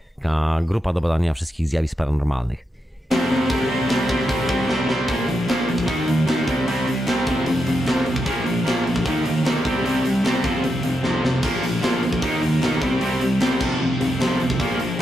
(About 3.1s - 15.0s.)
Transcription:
Already playing: C4
3.10 F1 F2 C3 F3 A3 C4 F4, snare, open hi-hat
3.28 F1 F2 C3 F3
3.48 C2 C3 E3 G3 C4 E4, kick, open hi-hat
3.68 C3 G3 C4
3.88 C2 C3 G3 C4, snare, open hi-hat
4.08 C2 C3 E3 G3 C4 E4, kick
4.28 C2 C3 G3 C4, kick, open hi-hat
4.48 C2 C3 G3 C4, kick
4.68 C2 C3 E3 G3 C4 E4, snare
4.87 C2 C3 G3 C4, snare
5.08 A#1 A#2 D3 F3 A#3 D4, kick, open hi-hat
5.27 A#1 A#2 F3, open hi-hat
5.48 A#1 A#2 F3 A#3, snare, open hi-hat
5.67 A#1 A#2 F3, open hi-hat
5.78 kick
5.86 D#2 D#3 G3 A#3 D#4, kick, open hi-hat
6.07 D#2 D#3 A#3, open hi-hat
6.26 A#2 D#3 A#3 D#4, snare, open hi-hat
6.47 C2 C3 G3 C4 E4, kick, open hi-hat
6.67 C2 C3 G3 C4, open hi-hat
6.87 C2 C3 G3, open hi-hat
7.07 C2 C3 G3 C4, snare, open hi-hat
7.26 C2 F2 C3 F3 C4 F4 A4, kick, open hi-hat
7.46 C2 F2 C3, open hi-hat
7.67 C2 F2 C3, open hi-hat
7.85 C2 F2 C3 F3, snare, open hi-hat
8.05 C2 F2 C3, open hi-hat
8.16 kick
8.25 A#1 A#2 D3 F3 A#3 D4 A#4, kick, open hi-hat
8.45 A#1 A#2 F3, open hi-hat
8.64 A#1 A#2 F3 A#3, snare, open hi-hat
8.85 A#1 A#2 F3, open hi-hat
8.96 kick
9.05 D#2 D#3 G3 A#3 D#4 G4, kick, open hi-hat
9.25 D#2 D#3 A#3, open hi-hat
9.45 D2 D#3 A#3 D#4, snare, open hi-hat
9.64 C2 C3 G3 C4 E4 G4, kick, open hi-hat
9.84 C2 C3 G3 C4, open hi-hat
10.04 C2 C3 G3, open hi-hat
10.23 C2 C3 G3 C4, snare, open hi-hat
10.44 C2 F2 C3 F3 C4 F4 A4, kick, open hi-hat
10.64 C2 F2 C3, open hi-hat
10.83 C2 F2 C3, open hi-hat
11.03 C2 F2 C3 F3, snare
11.23 C2 F2 C3, snare
11.42 A#1 A#2 D3 F3 A#3 D4 A#4, kick, open hi-hat, crash
11.63 A#1 A#2 F3, open hi-hat
11.82 A#1 A#2 F3 A#3, snare, open hi-hat
12.03 D2 A#2 F3, open hi-hat
12.13 kick
12.21 D#2 D#3 G3 A#3 D#4 G4, kick, open hi-hat
12.42 D#2 D#3 A#3, open hi-hat
12.61 B1 D#3 A#3 D#4, snare, open hi-hat
12.82 C2 C3 G3 C4 E4 G4, kick, open hi-hat
13.01 C2 C3 G3 C4, open hi-hat
13.21 C2 C3 G3, open hi-hat
13.40 C2 C3 G3 C4, snare, open hi-hat
13.60 C2 F2 C3 F3 C4 F4 A4, kick, crash
13.81 C2 F2 C3
14.01 C2 F2 C3, open hi-hat
14.20 C2 F2 C3 F3, snare, open hi-hat
14.40 C2 F2 C3, open hi-hat
14.50 kick
14.60 A#1 A#2 D3 F3 A#3 D4 A#4, kick, open hi-hat
14.80 A#1 A#2 F3, open hi-hat

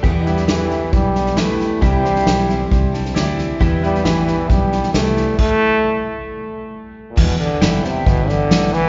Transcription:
0.03 E2 B2 E3 G3 B3 E4 G4 B4 D5, kick, snare
0.25 E3 G3 B3 E4 G4 B4, snare
0.30 E5
0.37 snare
0.47 E3 G3 B3 E4 G4 A4, snare, hi-hat pedal
0.69 E3 G3 B3 E4, snare
0.93 B1 G3, kick, snare
1.14 E3 G3 B3 E4, snare
1.26 snare
1.36 E3 G3 A3 B3 E4 G4 B4, snare, hi-hat pedal
1.60 snare
1.80 C2 C3 E3 G3 C4 E4 G4 B4 E5, kick, snare
2.03 G3 C4 E4 G4 C5, snare
2.16 snare
2.25 B1 E3 G3 C4 E4 G4 C5, snare, hi-hat pedal
2.47 G3 C4 E4, snare
2.71 C2, kick, snare
2.92 G3 C4 E4 A5, snare
3.05 snare
3.14 D2 E3 G3 C4 E4 G4 D5 G5, snare, hi-hat pedal
3.37 E5, snare
3.59 E2 B2 E3 G3 B3 E4 G4 B4 E5, kick, snare
3.82 E3 G3 B3 E4 G4 B4, snare
3.94 snare
4.04 A1 E3 G3 B3 E4 G4 B4, snare, hi-hat pedal
4.26 E3 G3 B3 E4, snare
4.49 B1 G3, kick, snare
4.71 E3 G3 B3 E4, snare
4.83 snare
4.93 C2 E3 G3 A3 B3 E4 G4 D5, snare, hi-hat pedal
4.97 E4
5.17 snare
5.38 A3, kick, crash
7.11 A#2
7.16 E1 E2 B2 E3 G3 B3 E4, kick, snare, crash
7.40 D3, muted fingered electric bass stroke, snare
7.60 F#1 E3 G3 B3 E4 B4 E5 G5, snare, hi-hat pedal
7.83 C3 E3 G3 B3 E4, muted fingered electric bass stroke, snare
8.05 G1 B2 E3 G3 B3 E4, kick, snare
8.27 D3 E3 G3 B3 E4, snare
8.49 A1 E3 G3 B3 E4, snare, hi-hat pedal
8.73 E3, snare

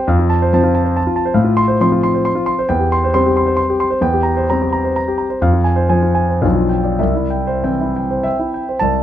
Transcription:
0.07 F2 F5
0.19 F4
0.30 A5
0.42 C5
0.53 F3 C4 A5
0.64 F4
0.75 A5
0.84 C5
0.97 A5
1.07 F4
1.16 A5
1.25 C5
1.34 A2 F5
1.44 F4
1.57 C6
1.68 C5
1.81 F3 C4 C6
1.92 F4
2.03 C6
2.14 C5
2.25 C6
2.35 F4
2.46 C6
2.59 C5
2.69 E2 G5
2.79 G4
2.92 C6
3.04 C5
3.14 G3 C4 C6
3.26 G4
3.37 C6
3.46 C5
3.57 C6
3.70 G4
3.80 C6
3.90 C5
4.01 E2 G5
4.13 G4
4.23 A#5
4.37 C5
4.49 G3 C4 A#5
4.62 G4
4.73 A#5
4.84 C5
4.96 A#5
5.08 G4
5.18 A#5
5.30 C5
5.42 F2 F5
5.53 F4
5.64 G#5
5.76 C5
5.89 F3 C4 G#5
6.02 F4
6.15 G#5
6.29 C5
6.42 B1 F3 D4 F5
6.55 F4
6.69 G5
6.83 D5
6.99 C2 E5
7.15 E4
7.30 G5
7.47 C5
7.64 E3 C4 G5
7.81 E4
7.96 G5
8.11 C5
8.23 E5 G5
8.39 E4
8.54 G5
8.69 C5
8.79 C2 A5

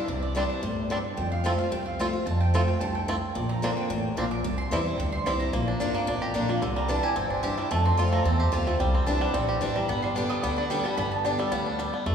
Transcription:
0.08 C2 C3 E5
0.22 D5
0.35 E3 G3 C4 D4 E4 C5
0.49 C5
0.63 G1 A2
0.90 G2 G3 C4 D4
1.17 F2 G5
1.32 F5
1.44 F3 A3 C4 F4
1.58 C4 F4 F5
1.72 C2 C3 G5
1.86 F5
1.99 F3 A3 C4 F4
2.13 C4 F4
2.26 F2 A5
2.40 G5
2.54 F3 A3 C4 F4
2.68 C4 F4 G5
2.81 C2 G2 A5
2.95 G5
3.08 A2 A3 C4 F4
3.35 A#1 A#2 D5
3.49 A#5
3.62 D3 A#3 C4 D4 F4
3.77 G5
3.90 A1 A2
4.17 A#1 A#2 A#3 C4 D4 F5
4.31 D6
4.44 C2 C3
4.58 C6
4.71 E2 E3 G3 C4 E4
4.86 C4 E4
4.98 D2 G2 G5
5.12 C6
5.26 C2 E3 G3 C4 E4
5.40 C4 E4 A#5
5.53 A#1 A#2 A#3
5.68 D4
5.80 G1 D3 A#3 D4 F4 F5
5.94 A#3 D6
6.07 A1 F2 D4
6.22 G4 A#5
6.34 A#1 D3 A#3 D4 F4
6.49 A#3 D4 F4
6.62 C2 C3 D3
6.76 G3 A#5
6.88 E3 G3 D4 E4 A5
7.03 D4 E4 G4 G#5
7.16 G1 G2 C4 G5
7.30 D4 C5
7.43 E3 G3 D4 E4 G4 E5
7.57 G3 D4 E4 G5
7.71 F2 A3 A5
7.85 C4 C6
7.97 F2 F3 A3 C4 F4 D6
8.12 A3 A#5
8.25 E2 C3 C4 A5
8.40 G4 C5
8.52 D2 F3 A3 C4 F4 F5
8.66 A3 C4 F4 A5
8.79 C2 C3 G3 G5
8.95 C4
9.06 C2 E3 G3 D4 E4 A5
9.21 G3 F#5
9.34 A#1 G2 C4 G5
9.49 G4
9.61 A1 E3 G3 D4 E4
9.75 G3 A#5
9.88 G1 G2 B3 B5
10.02 G3 C6
10.15 D3 G3 B3 D4 G4 D6
10.29 G3 D#6
10.43 D2 D3 B3 D6
10.56 D4 B5
10.70 D3 G3 B3 G4 G5
10.84 B3 G4 A5
10.97 G1 G2 B3 B5
11.12 A5
11.24 D3 G3 B3 D4 G4 G5
11.39 G3 B3 G4 E5
11.52 D2 A2 B3 F5
11.66 D4
11.79 G2 G3
11.94 B3
12.06 F1 F2 A3

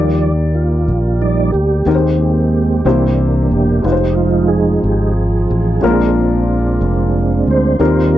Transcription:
Already playing: D#2 D#3 F3 G3 A#3 D#4 G4 D5
0.55 F4
0.88 A#1
1.21 F3 G3 D#4 D5
1.52 D2 G4
1.85 D#2 D#3 G#3 A#3 C4 D#4 G4 A#4
1.95 C5
2.85 C2 C3 E3 A#3 C4 D4 E4 G4 C5
3.51 E1 G4
3.82 F1 F3 G#3 C4 D#4 F4 B4
3.92 C5
4.15 F4
4.48 G#4
4.84 G#1 G#3 D#4 G4
5.50 A1
5.81 A#1 A#2 G#3 A#3 C4 D4 F4 A#4
5.89 D4
6.81 F1
7.47 D2 C5
7.79 D#2 D#3 G3 C4 D#4 F4 A#4

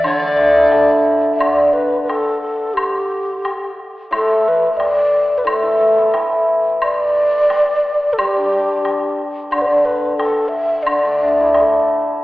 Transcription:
0.03 D3 C#5 D5, high woodblock
0.18 A3 D5
0.39 D4
0.57 E4
0.72 A4, low woodblock
1.33 E5
1.39 D3 D5, high woodblock
1.67 D5
1.73 B4
2.03 B4
2.09 A4, high woodblock, low woodblock
2.42 A4
2.74 G4, high woodblock
3.45 high woodblock, low woodblock
4.11 A2, high woodblock
4.15 A4
4.48 B4
4.72 E5
4.77 D5, high woodblock, low woodblock
5.38 B4
5.45 A2 A4, high woodblock
5.63 E3
5.79 A3
5.97 B3
6.14 E4, high woodblock, low woodblock
6.82 D5, high woodblock
7.50 high woodblock, low woodblock
8.13 A4
8.18 G3 G4, high woodblock
8.36 D4
8.85 high woodblock, low woodblock
9.51 D3 D5, high woodblock
9.62 B4
9.66 D5
9.85 B4
10.17 A4, high woodblock, low woodblock
10.48 E5
10.83 D3 D5, high woodblock
11.04 A3
11.22 D4
11.40 E4
11.54 high woodblock, low woodblock
11.59 A4

